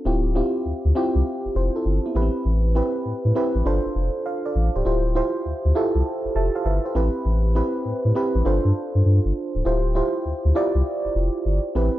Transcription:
0.05 D1 C4 E4 F4 G4
0.35 C4 E4 F4 G4
0.65 D2
0.85 D2
0.95 C4 E4 F4 G4
1.15 C2
1.45 F1
1.55 F1 G4 C5
1.76 E4 A4
1.85 G1
2.06 B3 E4
2.15 A1 B3 E4 G4 B4
2.22 C4
2.45 A1
2.75 C4 E4 G4 B4
3.05 A2
3.25 A2
3.35 C4 E4 G4 B4
3.55 A1
3.65 G1 D4 F4 A4 C5
3.85 F1
3.95 F1
4.26 C5 F5
4.46 A4 D5
4.55 A1
4.75 C#1 G4 C5
4.85 D1 E4 F4 G4 C5
5.15 E4 F4 G4 C5
5.45 D2
5.65 D2
5.75 E4 F4 G4 A4
5.95 C2
6.25 F1
6.35 F1 E5 A5
6.55 C5 F5
6.65 G1 B4 E5
6.85 G4 C5
6.95 A1 C4 E4 G4 B4
7.25 A1
7.55 C4 E4 G4 B4
7.85 A2
8.05 A2
8.15 C4 E4 G4 B4
8.35 A1
8.45 G1 D4 F4 A4 C5
8.65 G2
8.95 G2
9.05 G2
9.25 G1
9.55 C#1
9.65 D1 E4 F4 G4 C5
9.95 E4 F4 G4 C5
10.25 D2
10.45 D2
10.55 E4 F4 G4 D5
10.75 C2
11.05 F1
11.15 F1
11.45 G1
11.75 A1 C4 E4 G4 B4

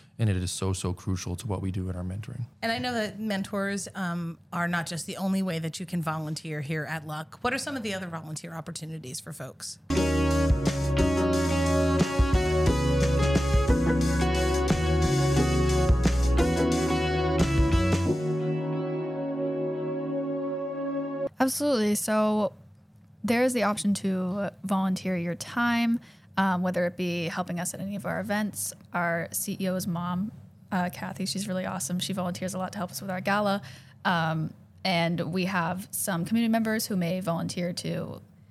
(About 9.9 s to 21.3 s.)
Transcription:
Already playing: D#2 F#3 C#4 D#4 C#5 D#5
9.96 F#3 C#4 D#4 A#4, open hi-hat
10.31 open hi-hat
10.50 C#2, kick
10.66 snare, open hi-hat
10.84 closed hi-hat
10.98 E2 F#3 C#4 D#4 D#5, open hi-hat
11.17 F#3 C#4 D#4 D#5, closed hi-hat
11.33 open hi-hat
11.51 C#4
11.66 open hi-hat
11.99 C#4, snare, open hi-hat
12.19 kick
12.33 D#2 F#4, kick, open hi-hat
12.66 C#2 E3 B3 C#4 G#4 B4, kick, open hi-hat
13.00 snare, open hi-hat
13.19 G#4, snare
13.35 snare, open hi-hat
13.54 kick
13.68 E3 B3 C#4 B4, kick, open hi-hat
13.86 E3 B3 C#4 B4
14.01 open hi-hat
14.21 F#4, closed hi-hat
14.35 open hi-hat
14.54 closed hi-hat
14.68 D#2 F#4, snare, open hi-hat
15.02 C#2, open hi-hat
15.36 E3 B3 C#4 F#4 G#4, open hi-hat
15.69 open hi-hat
15.89 B1, kick
16.04 snare, open hi-hat
16.23 closed hi-hat
16.38 D#2 E3 B3 C#4 F#4 B4, open hi-hat
16.56 B3 C#4 E4 B4, closed hi-hat
16.72 open hi-hat
16.90 F#4
17.39 C#2 E4, snare, open hi-hat
17.58 kick
17.73 F#2 E4, kick, open hi-hat
17.92 snare, open hi-hat
18.06 D#3 A#3 C#4 F#4 C#5

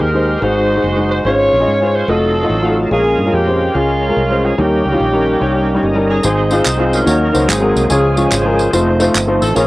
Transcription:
Already playing: G#2 G#3 D#4 G4 C5
0.00 D#2 D#4 G4 A#4
0.14 G#3 D#4 G4 C5
0.41 G#1 G#2 G#3 D#4 F#4 A#4 C5
0.48 C5
0.76 G#3 D#4 F#4 G#4
0.84 F#1
0.97 G#3 D#4 F#4 C5
1.11 C5
1.25 G#1 G#2 G#3 C#4 F4 B4 C5 C#5
1.30 C#5
1.52 A#1
1.60 G#3 C#4 F4 D#5
1.67 G#2
1.81 G#3 C#4 F4 C5
1.95 C5
2.08 F1 F#3 A3 C4 D#4 F4 F#4 G#4 A4 D#5
2.14 A4
2.43 A3 F4 F#4 D#5
2.50 A1
2.63 A3 F4 F#4 F5
2.91 A#1 A#2 G#3 C#4 F4 G#4 A#4
3.18 G2
3.26 G#3 C#4 F4 A#4
3.33 F2 C#4 G4
3.46 G#3 C#4 F4 C5
3.74 C#2 G#3 C#4 F4 G#4
4.09 G#3 C#4 F4 A#4
4.17 C2
4.30 G#3 C#4 F4 C5
4.45 G#4
4.58 D#2 D#3 G3 A#3 C#4 D#4 G4 A#4
4.85 C#2
4.92 G3 C#4 D#4 F4
5.00 A#1
5.13 G3 C#4 D#4 A#4
5.40 C2 G3 C#4 D#4 C#5
5.74 G3 C#4 D#4 C#5
5.83 G1 D#5
5.95 G3 C#4 D#4 A#4
6.10 G#4 A#5
6.23 G#1 G#2 G#3 C4 D#4 G#4 C5, tambourine
6.51 G#3 C4 D#4 F4 G#4 C5, tambourine
6.65 C2, clap, tambourine
6.78 G#3 C4 D#4 F4
6.92 C#4 F#4 A#4, tambourine
7.06 D#2 D#3 F#3 A#3 C#4 D#4 F#4 A#4 C#5, tambourine
7.32 C#2 A#3 D#4 F#4 C5, tambourine
7.48 G#1 G#2 F#3 A#3 C4 D#4 G#4, clap, tambourine
7.61 G#3 C4 F#4 A#4
7.76 C2, tambourine
7.89 C#2 C#3 F3 G#3 C#4 F4 G#4 C#5, tambourine
8.16 G#3 C#4 F4 C#5, tambourine
8.32 G#1 F4 G#4 C5, clap, tambourine
8.44 G#3 C#4 F4 A#4
8.59 tambourine
8.73 F1 F3 A3 C4 D#4 F4 C5, tambourine
9.00 A3 D#4 F4 C5, tambourine
9.15 G1, clap, tambourine
9.27 A3 D#4 F4 C5
9.41 A1 A4, tambourine
9.55 A#1 A#2 F3 A#3 C#4 F4 G#4 A#4 C#5, tambourine

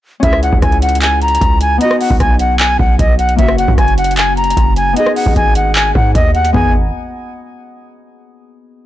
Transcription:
0.20 C#2 C#4 E4 E5, kick, closed hi-hat
0.26 G#4
0.33 cross-stick
0.43 F#5, closed hi-hat
0.53 C#2, kick
0.62 C#2 G#5, kick, cross-stick, closed hi-hat
0.72 closed hi-hat
0.82 F#5, closed hi-hat
0.89 closed hi-hat
0.95 closed hi-hat
1.01 G#5, clap, closed hi-hat
1.22 A#5, closed hi-hat
1.28 closed hi-hat
1.35 closed hi-hat
1.41 C#2, kick, closed hi-hat
1.61 G#5, closed hi-hat
1.78 B3 D#4 D#5, closed hi-hat
1.84 F#4
1.91 cross-stick
2.00 F#5, open hi-hat
2.10 B1, kick
2.20 B1 G#5, kick, cross-stick, closed hi-hat
2.39 F#5, closed hi-hat
2.59 G#5, clap, closed hi-hat
2.79 B1 F#5, kick
2.99 B1 D#5, kick, closed hi-hat
3.19 F#5, closed hi-hat
3.29 closed hi-hat
3.36 F#1 A#3 C#4 E5, kick, closed hi-hat
3.42 F#4
3.48 cross-stick
3.58 F#5, closed hi-hat
3.68 F#2, kick
3.78 F#1 G#5, kick, cross-stick, closed hi-hat
3.88 closed hi-hat
3.98 F#5, closed hi-hat
4.04 closed hi-hat
4.11 closed hi-hat
4.17 G#5, clap, closed hi-hat
4.37 A#5, closed hi-hat
4.44 closed hi-hat
4.50 closed hi-hat
4.57 F#1, kick, closed hi-hat
4.76 G#5, closed hi-hat
4.93 B3 D#4, closed hi-hat
4.97 G#4 D#5
5.06 cross-stick
5.16 F#5, open hi-hat
5.26 G#1, kick
5.36 G#1 G#5, kick, closed hi-hat
5.55 F#5, closed hi-hat
5.75 G#5, clap, closed hi-hat
5.95 G#2 F#5, kick
6.15 D#2 D#5, kick, closed hi-hat
6.35 F#5, closed hi-hat
6.45 closed hi-hat
6.53 G#1 B3 D#4 G#4 G#5, kick, floor tom

